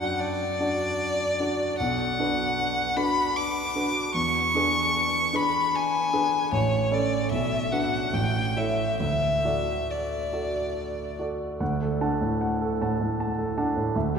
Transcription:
Already playing: grand piano F#2 D4 F#4 D5, violin F#5
0.20 violin D5
0.60 grand piano D4 F#4 D5
1.40 grand piano D4 F#4 D5
1.79 grand piano B1, violin F#5
2.19 grand piano D4 F#4 B4
2.96 grand piano D4 F#4 B4, violin B5
3.36 violin D6
3.75 grand piano D4 F#4 B4
4.14 grand piano E2, violin C#6
4.55 grand piano D4 G#4 B4
5.33 grand piano D4 G#4 B4, violin B5
5.75 violin G#5
6.13 grand piano D4 G#4 B4
6.52 grand piano A1, violin C#5
6.91 grand piano C#4 A4 C#5, violin D5
7.31 grand piano B1, violin E5
7.72 grand piano D4 F#4 B4, violin F#5
8.13 grand piano A1, violin G5
8.56 grand piano E4 A4 C#5, violin E5
9.00 grand piano D2, violin E5
9.45 grand piano F#4 A4 D5
9.90 violin D5
10.33 grand piano F#4 A4 D5
11.19 grand piano F#4 A4 D5
11.60 grand piano D2 F#5
11.82 grand piano A4
12.01 grand piano D4 F#5 A5
12.21 grand piano A2
12.41 grand piano F#5
12.61 grand piano A4
12.81 grand piano A2 F#5 A5
13.01 grand piano A2
13.20 grand piano A5
13.38 grand piano A4
13.58 grand piano D4 F#5 A5
13.77 grand piano A2
13.96 grand piano D2 E5
14.15 grand piano G4

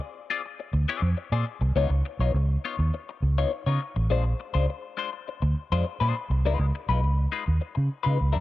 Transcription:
0.00 muted clean electric guitar stroke
0.30 clean electric guitar C4 F4 G#4 D5
0.46 muted clean electric guitar stroke
0.60 muted clean electric guitar stroke
0.73 fingered electric bass D2, muted clean electric guitar stroke
0.88 clean electric guitar C4 F4 G#4 D5
1.02 fingered electric bass F2, muted clean electric guitar stroke
1.17 muted clean electric guitar stroke
1.32 fingered electric bass A#2, clean electric guitar C4 F4 G#4 D5
1.46 muted clean electric guitar stroke
1.61 fingered electric bass C2, muted clean electric guitar stroke
1.76 fingered electric bass C#2, clean electric guitar B3 D#4 F4 C#5
1.90 fingered electric bass C#2, muted clean electric guitar stroke
2.05 muted clean electric guitar stroke
2.19 fingered electric bass B1, clean electric guitar B3 D#4 F4 C#5
2.34 fingered electric bass C#2, muted clean electric guitar stroke
2.65 clean electric guitar B3 D#4 F4 C#5
2.79 fingered electric bass D#2, muted clean electric guitar stroke
2.94 muted clean electric guitar stroke
3.09 muted clean electric guitar stroke
3.22 fingered electric bass C#2
3.38 clean electric guitar B3 D#4 F4 C#5
3.52 muted clean electric guitar stroke
3.66 fingered electric bass C#3, clean electric guitar B3 D#4 F4 C#5
3.82 muted clean electric guitar stroke
3.96 fingered electric bass A1, muted clean electric guitar stroke
4.10 fingered electric bass A#1, clean electric guitar G#3 D4 F4 C5
4.40 muted clean electric guitar stroke
4.54 fingered electric bass C#2, clean electric guitar G#3 D4 F4 C5
4.70 muted clean electric guitar stroke
4.97 clean electric guitar G#3 D4 F4 C5
5.13 muted clean electric guitar stroke
5.28 muted clean electric guitar stroke
5.42 fingered electric bass D2, muted clean electric guitar stroke
5.72 fingered electric bass F2, clean electric guitar G#3 D4 F4 C5
5.86 muted clean electric guitar stroke
6.00 fingered electric bass A#2, clean electric guitar G#3 D4 F4 C5
6.16 muted clean electric guitar stroke
6.30 fingered electric bass C2, muted clean electric guitar stroke
6.45 fingered electric bass C#2, clean electric guitar G#3 D#4 F4 B4
6.59 fingered electric bass C#2, muted clean electric guitar stroke
6.75 muted clean electric guitar stroke
6.89 fingered electric bass B1, clean electric guitar G#3 D#4 F4 B4
7.04 fingered electric bass C#2, muted clean electric guitar stroke
7.32 clean electric guitar G#3 D#4 F4 B4
7.48 fingered electric bass D#2
7.61 muted clean electric guitar stroke
7.75 fingered electric bass C#3, muted clean electric guitar stroke
8.03 fingered electric bass C#3, clean electric guitar G#3 D#4 F4 B4
8.18 fingered electric bass C#2, muted clean electric guitar stroke
8.33 fingered electric bass F2, clean electric guitar G#3 D#4 F4 B4

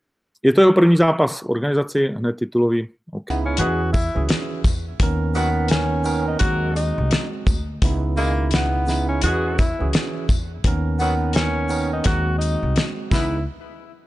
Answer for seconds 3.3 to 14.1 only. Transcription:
Already playing: upright bass C#2, tine electric piano C#3 B3 D#4 E4
3.46 tenor saxophone C#4
3.57 upright bass E2, horn section C#3 G#3 B3 G#4, tine electric piano E3 C#4 F#4 G#4, tenor saxophone F#4, closed hi-hat
3.93 tenor saxophone E4, kick, tambourine, shaker
4.15 upright bass C#2, tine electric piano E3 C#4 F#4 G#4
4.29 snare, closed hi-hat
4.64 upright bass E2, kick, closed hi-hat, tambourine, shaker
5.00 upright bass D#2, tine electric piano D#3 B3 C#4 A#4, kick, closed hi-hat
5.34 horn section D#3 F#3 B3 F#4, tine electric piano D#3 B3 C#4 A#4, tenor saxophone B3, tambourine, shaker
5.68 tenor saxophone C#4, snare, closed hi-hat
6.04 tine electric piano D#3 B3 C#4 A#4, tambourine, shaker
6.28 tenor saxophone D#4
6.39 upright bass D#2, horn section F#3 A#3 D#4 A#4, tine electric piano G#3 C4 F#4, tenor saxophone F#4, kick, closed hi-hat
6.76 tenor saxophone D#4, closed hi-hat, tambourine, shaker
6.98 upright bass C2
7.11 snare, closed hi-hat
7.47 upright bass D2, kick, tambourine, shaker
7.82 upright bass C#2, tine electric piano C#3 B3 D#4 E4, kick, closed hi-hat
8.16 tine electric piano B2 C#3 D#4 E4, horn section E3 G#3 D#4 G#4, tenor saxophone A#3, tambourine, shaker
8.51 tenor saxophone B3, snare, closed hi-hat
8.86 tine electric piano C#3 B3 D#4 E4, snare, tambourine, shaker
9.09 tenor saxophone C#4
9.22 upright bass E2, horn section C#3 G#3 B3 G#4, tine electric piano E3 C#4 F#4 G#4, tenor saxophone F#4, closed hi-hat
9.58 tenor saxophone E4, kick, closed hi-hat, tambourine, shaker
9.79 upright bass C#2, tine electric piano E3 C#4 F#4 G#4
9.93 snare, closed hi-hat
10.29 upright bass E2, kick, tambourine, shaker
10.64 upright bass D#2, tine electric piano D#3 B3 C#4 A#4, kick, closed hi-hat
10.99 horn section D#3 F#3 B3 F#4, tine electric piano D#3 B3 C#4 A#4, tenor saxophone B3, tambourine, shaker
11.33 tenor saxophone C#4, snare, closed hi-hat
11.69 tine electric piano D#3 B3 C#4 A#4, tambourine, shaker
11.93 tenor saxophone D#4
12.04 upright bass D#2, horn section F#3 A#3 D#4 A#4, tine electric piano G#3 C4 F#4, tenor saxophone F#4, kick, snare, closed hi-hat
12.38 tenor saxophone D#4, closed hi-hat, tambourine, shaker
12.63 upright bass C2
12.76 snare, closed hi-hat
13.11 upright bass C#2, tine electric piano C#3 B3 D#4 E4, horn section G#3 B3 E4 B4, tenor saxophone E4, kick, snare, tambourine

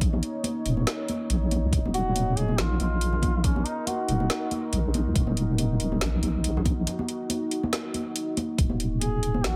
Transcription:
Already playing: wobble bass A#1, ambient pad D#4 C#5
0.01 kick, closed hi-hat
0.13 high conga
0.23 closed hi-hat
0.44 closed hi-hat, high conga
0.66 wobble bass D#1, closed hi-hat
0.77 high conga
0.87 snare, closed hi-hat
1.08 closed hi-hat, high conga
1.30 wobble bass A#1, closed hi-hat
1.51 closed hi-hat, high conga
1.63 wobble bass C#2
1.73 wobble bass D#1, ambient pad A#4, kick, closed hi-hat
1.85 high conga
1.94 duduk F#4, closed hi-hat
2.16 closed hi-hat, high conga
2.37 wobble bass D#1, duduk G#4, closed hi-hat
2.49 high conga
2.58 wobble bass A#1, duduk F4, snare, closed hi-hat
2.80 wobble bass A#1, duduk F4, closed hi-hat, high conga
3.01 closed hi-hat
3.13 low conga
3.22 kick, closed hi-hat, high conga
3.44 duduk C#4, kick, closed hi-hat
3.56 high conga
3.66 duduk D#4, closed hi-hat
3.87 duduk F#4, closed hi-hat, high conga
4.08 wobble bass D#1, closed hi-hat
4.20 high conga
4.30 snare, closed hi-hat
4.51 closed hi-hat, high conga
4.73 wobble bass A#1, closed hi-hat
4.94 closed hi-hat, high conga
5.06 wobble bass C#2
5.15 wobble bass D#1, ambient pad F#4, kick, closed hi-hat
5.27 high conga
5.37 closed hi-hat
5.58 closed hi-hat, high conga
5.80 wobble bass D#1, closed hi-hat
5.92 high conga
6.01 wobble bass A#1, snare, closed hi-hat
6.23 wobble bass A#1, closed hi-hat, high conga
6.44 closed hi-hat
6.57 low conga
6.65 kick, closed hi-hat, high conga
6.87 closed hi-hat, low conga
6.99 high conga
7.08 closed hi-hat
7.30 closed hi-hat, high conga
7.51 closed hi-hat
7.63 high conga
7.73 snare, closed hi-hat
7.94 closed hi-hat, high conga
8.16 closed hi-hat
8.37 closed hi-hat, high conga
8.58 wobble bass D#1, ambient pad D#4 A#4, kick, closed hi-hat
8.69 high conga
8.80 closed hi-hat
9.01 duduk G#4, closed hi-hat, high conga
9.23 wobble bass D#1, closed hi-hat
9.34 high conga
9.44 wobble bass A#1, duduk F#4, snare, closed hi-hat

